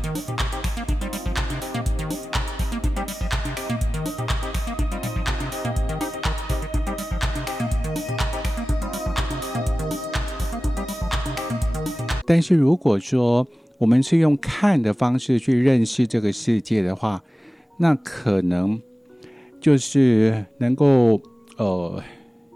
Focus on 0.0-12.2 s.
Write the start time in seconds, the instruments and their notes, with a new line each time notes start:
Already playing: string machine D#5
0.04 acid bass D#3, closed hi-hat
0.15 acid bass G3, open hi-hat, high conga
0.28 tine electric piano C4 D#4 G4, closed hi-hat, mid tom
0.39 acid bass C3, kick, clap, closed hi-hat
0.52 tine electric piano C4 D#4 G4, closed hi-hat
0.64 acid bass F3, finger snap, kick, open hi-hat
0.77 acid bass A#3, closed hi-hat
0.88 acid bass C3, kick, closed hi-hat, high conga
1.01 acid bass G3, tine electric piano C4 D#4 F4, closed hi-hat
1.13 acid bass G3, open hi-hat
1.26 acid bass F3, kick
1.37 acid bass C3, kick, clap, closed hi-hat
1.50 acid bass C3, closed hi-hat, high conga
1.62 tine electric piano C4 D#4 G4, open hi-hat
1.74 acid bass A#3, closed hi-hat, mid tom
1.86 kick, closed hi-hat
1.99 acid bass D#3, closed hi-hat
2.10 acid bass G3, open hi-hat, high conga
2.23 closed hi-hat
2.34 acid bass C3, kick, clap, closed hi-hat
2.48 closed hi-hat
2.59 acid bass F3, kick, open hi-hat
2.72 acid bass A#3, closed hi-hat
2.84 acid bass C3, kick, closed hi-hat, high conga
2.96 acid bass G3, tine electric piano C4 D#4 G4, closed hi-hat
3.08 acid bass G3, open hi-hat
3.21 acid bass F3, kick
3.32 acid bass C3, kick, clap, closed hi-hat
3.45 acid bass C3, closed hi-hat, high conga
3.57 tine electric piano C4 D#4 G4, finger snap, open hi-hat
3.70 acid bass A#3, closed hi-hat, mid tom
3.81 kick, closed hi-hat
3.94 acid bass D#3, closed hi-hat
4.06 acid bass G3, open hi-hat, high conga
4.18 tine electric piano C4 D#4 G4, closed hi-hat, mid tom
4.30 acid bass C3, kick, clap, closed hi-hat
4.43 tine electric piano C4 D#4 G4, closed hi-hat
4.54 acid bass F3, finger snap, kick, open hi-hat
4.67 acid bass A#3, closed hi-hat
4.79 acid bass C3, kick, closed hi-hat, high conga
4.92 acid bass G3, tine electric piano C4 D#4 F4, closed hi-hat
5.03 acid bass G3, mid tom, open hi-hat
5.16 acid bass F3, kick
5.27 acid bass C3, kick, clap, closed hi-hat
5.40 acid bass C3, closed hi-hat, high conga
5.52 tine electric piano C4 D#4 G4, open hi-hat
5.65 acid bass A#3, closed hi-hat, mid tom
5.76 kick, closed hi-hat
5.89 acid bass D#3, closed hi-hat
6.01 tine electric piano C4 D#4 G4, acid bass D#4, open hi-hat, high conga
6.14 tine electric piano C4 D#4 G4, closed hi-hat
6.25 acid bass D#3, kick, clap, closed hi-hat
6.38 closed hi-hat
6.50 acid bass C3, tine electric piano C4 D#4 G4, kick, open hi-hat
6.62 acid bass D#3, closed hi-hat
6.74 acid bass C3, kick, closed hi-hat, high conga
6.87 acid bass G3, tine electric piano C4 D#4 G4, closed hi-hat
6.98 acid bass G3, open hi-hat
7.11 acid bass F3, kick
7.22 acid bass C3, kick, clap, closed hi-hat
7.35 acid bass C3, closed hi-hat, high conga
7.47 tine electric piano C4 D#4 G4, finger snap, open hi-hat
7.60 acid bass A#3, closed hi-hat, mid tom
7.71 kick, closed hi-hat
7.84 acid bass D#3, closed hi-hat
7.96 acid bass G3, open hi-hat, high conga
8.09 tine electric piano C4 D#4 G4, closed hi-hat, mid tom
8.20 acid bass C3, kick, clap, closed hi-hat
8.33 tine electric piano C4 D#4 G4, closed hi-hat
8.45 acid bass F3, finger snap, kick, open hi-hat
8.57 acid bass A#3, closed hi-hat
8.69 acid bass C3, kick, closed hi-hat, high conga
8.82 acid bass G3, tine electric piano C4 D#4 F4, closed hi-hat
8.93 acid bass G3, open hi-hat
9.06 acid bass F3, kick
9.17 acid bass C3, kick, clap, closed hi-hat
9.31 acid bass C3, closed hi-hat, high conga
9.42 tine electric piano C4 D#4 G4, open hi-hat
9.55 acid bass A#3, closed hi-hat, mid tom
9.67 kick, closed hi-hat
9.79 acid bass D#3, closed hi-hat
9.91 acid bass G3, open hi-hat, high conga
10.04 closed hi-hat
10.15 acid bass C3, kick, clap, closed hi-hat
10.28 closed hi-hat
10.40 acid bass F3, kick, open hi-hat
10.52 acid bass A#3, closed hi-hat
10.64 acid bass C3, kick, closed hi-hat, high conga
10.77 acid bass G3, tine electric piano C4 D#4 G4, closed hi-hat
10.88 acid bass G3, open hi-hat
11.01 acid bass F3, kick
11.12 acid bass C3, kick, clap, closed hi-hat
11.26 acid bass C3, closed hi-hat, high conga
11.37 tine electric piano C4 D#4 G4, finger snap, open hi-hat
11.50 acid bass A#3, closed hi-hat, mid tom
11.62 kick, closed hi-hat
11.74 acid bass D#3, closed hi-hat
11.86 acid bass G3, open hi-hat, high conga
11.99 tine electric piano C4 D#4 G4, closed hi-hat, mid tom
12.10 acid bass C3, kick, clap, closed hi-hat